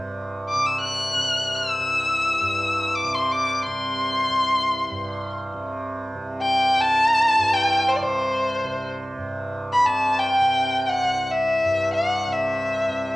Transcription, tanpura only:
Already playing: C2 G2 C3
0.56 C3
1.16 C3
1.79 C2
2.41 G2
3.03 C3
3.67 C3
4.28 C2
4.90 G2
5.53 C3
6.14 C3
6.76 C2
7.38 G2
8.00 C3
8.64 C3
9.17 G2
9.79 C3
10.40 C3
11.03 C2
11.64 G2
12.27 C3
12.88 C3

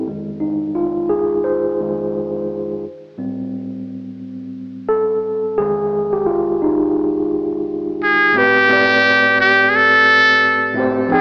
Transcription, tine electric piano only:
0.06 F2 D#3 G#3
0.40 D#4
0.75 F4
1.09 G#4
1.44 C5
1.80 F2 D#3 G#3
3.17 A2 G3 C4
4.89 A4
5.58 F2 D#3 G#3 G#4
6.13 G4
6.26 F4
6.62 D#4
8.32 A2 A3 C4
8.37 G4 B4
8.67 A2 A3 C4
8.71 G4 D5
10.74 A2 A3 C4
10.78 G4 C5
11.08 F3 C4 D#4
11.12 G#4 G5

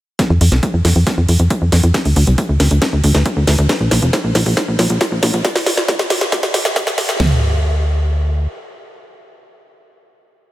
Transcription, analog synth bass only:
0.30 F2
0.41 F2
0.52 C2
0.74 F2
0.85 F2
0.96 F2
1.18 F2
1.29 F2
1.40 F2
1.61 F2
1.72 F2
1.83 F2
2.05 D2
2.16 D2
2.27 C2
2.49 D2
2.60 D2
2.71 D2
2.93 D2
3.04 D2
3.15 D2
3.36 D2
3.47 D2
3.58 D2
3.80 A#1
3.91 A#1
4.02 F1
4.24 A#1
4.35 A#1
4.46 A#1
4.68 A#1
4.79 A#1
4.90 A#1
5.12 A#1
5.23 A#1
5.34 A#1
7.20 D2

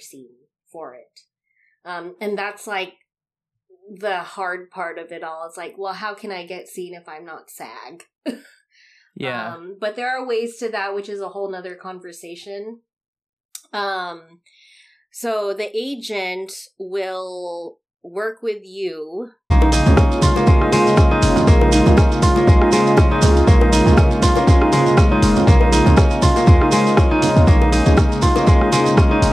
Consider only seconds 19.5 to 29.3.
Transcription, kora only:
Already playing: G#3 A#3 C#4 D#4 F4
19.62 D#4
19.72 D#4
19.97 C#4
20.22 F4
20.36 A#3
20.47 G#3
20.61 D#4
20.72 G#3
20.97 C#4
21.11 D#4
21.47 A#3
21.61 D#4
21.72 D#4
21.97 C#4
22.22 F4
22.37 A#3
22.48 G#3
22.61 D#4
22.73 G#3
22.98 C#4
23.11 D#4
23.47 A#3
23.61 D#4
23.72 D#4
23.98 C#4
24.22 F4
24.37 A#3
24.47 G#3
24.61 D#4
24.72 G#3
24.97 C#4
25.11 D#4
25.47 A#3
25.61 D#4
25.72 D#4
25.97 C#4
26.22 F4
26.36 A#3
26.47 G#3
26.61 D#4
26.72 G#3
26.97 C#4
27.11 D#4
27.47 A#3
27.61 D#4
27.72 D#4
27.97 C#4
28.22 F4
28.36 A#3
28.47 G#3
28.61 D#4
28.72 G#3
28.97 C#4
29.11 D#4

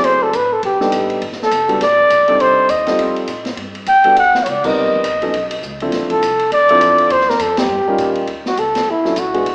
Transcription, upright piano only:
Already playing: F#3 A3 C4 E4 G#4
0.80 G3 B3 D4 D#4 A4
1.68 G3 B3 D4 F#4 A4
2.28 G3 C4 D4 D#4 A4
2.87 G3 C4 D#4 F4 A4
4.04 G3 B3 D4 F#4 A4
4.64 G3 B3 C4 D#4 A#4
5.22 F#3 B3 C#4 D#4 A4
5.82 F3 C4 D4 E4 A4
6.70 F3 C4 D4 E4 A4
7.87 G3 C#4 D#4 F4 A#4
9.05 F#3 C#4 D4 E4 A4
9.34 G#3 B3 D4 F#4 G#4

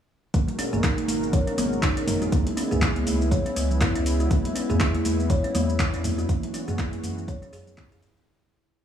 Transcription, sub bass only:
0.34 G#1
0.73 G#1
1.08 G#1
1.58 G#1
1.97 G#1
2.32 C#2
2.72 C#2
3.07 C#2
3.56 C#2
3.95 C#2
4.31 E2
4.70 E2
5.05 E2
5.55 E2
5.94 E2
6.29 F#2
6.68 F#2
7.03 F#2
7.53 F#2
7.92 F#2

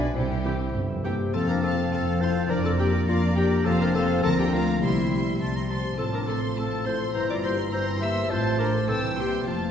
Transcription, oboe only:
0.45 G5
1.04 G5
1.34 A5
2.51 A#5
3.66 A5
4.24 A#5
4.82 C6
5.41 A5
5.56 A#5
5.69 A5
7.16 A#5
8.30 A5
8.89 G5
9.47 A5

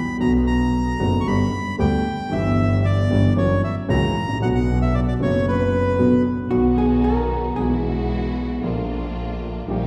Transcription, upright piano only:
0.18 B1 B2 D3 F#3 B3 F#4
0.99 F#1 F#2 D3 F#3 B3 F#4
1.27 G1 G2 D3 G3 B3 G4
1.78 D2 D3 G3 B3 G4
2.29 G1 G2 E3 G3 B3 G4
3.10 G1 G2 E3 G3 B3 G4
3.36 F#2 E3 F#3 A#3 C#4 F#4
3.88 C#2 C#3 E3 A#3 C#4 F#4
4.23 G#1
4.29 A1
4.34 A#1
4.40 B1 B2 D3 F#3 B3
4.44 F#4
5.19 F#1 F#2 D3 F#3 B3 F#4
5.99 B1 B2 D3 F#3 B3 F#4
6.50 B1 B2 D#3 F#3 B3
6.54 F#4
7.55 B1 B2 E3 G#3 B3
7.60 F#4
8.61 A#1 A#2 D3 F3 A#3
8.66 F4
9.66 A#1 A#2 D#3 G3 A#3
9.71 G4

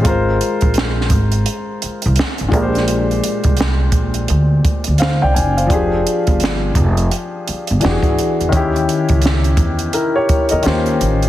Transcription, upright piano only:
0.02 G#3 F4
0.06 A#4 C5
2.49 A#2 G#3 D4
2.54 G4 A#4
2.62 C5
5.00 C5 F5
5.22 D5 G5
5.34 D5 G#5
5.57 C5 F5
5.66 F3 D4
5.71 G4 G#4
7.80 E3 D4 F#4 G4
7.91 G#4
8.49 D#3 C#4
8.54 E4 G4
9.94 E4 A#4
10.16 G4 C#5
10.51 A#4 D#5
10.62 D#3 C#4 F4 G4 C5

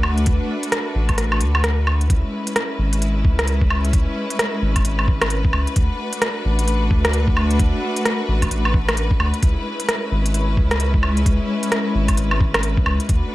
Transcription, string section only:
Already playing: A3 D4 F#4 B4
2.09 G#3 C#4 E4 B4
5.75 A3 D4 F#4
9.43 G#3 C#4 E4
13.09 A3 D4 F#4 B4

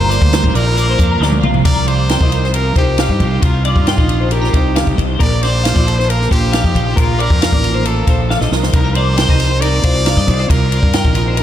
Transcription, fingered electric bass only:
Already playing: G1
0.21 D2
0.44 A1
0.54 A#1
0.99 F2
1.20 D2
1.42 C2
1.65 C2
2.21 C2
2.76 C2
3.09 G2
3.20 C2
3.42 C2
3.76 G2
3.98 A#1
4.54 C2
4.87 C2
4.98 C2
5.21 A#1
5.76 A#1
6.31 A#1
6.64 F2
6.75 A#1
6.97 A#1
7.30 F2
7.53 A1
8.07 A#1
8.41 A#1
8.51 C2
8.73 C2
9.29 C2
9.84 C2
10.17 G2
10.28 C2
10.50 C2
10.83 G2
11.05 A#1

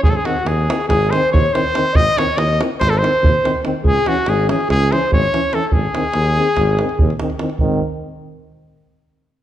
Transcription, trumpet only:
0.04 G#4
0.10 A4
0.16 G#4
0.26 F#4
0.47 G#4
0.88 G#4
1.11 C5
1.32 C#5
1.53 C5
1.96 D#5
2.18 C#5
2.38 D#5
2.80 C5
2.90 A4
2.98 C5
3.87 G#4
4.08 F#4
4.29 G#4
4.50 G#4
4.71 G#4
4.92 C5
5.13 C#5
5.55 A4
5.67 A4
5.73 G#4

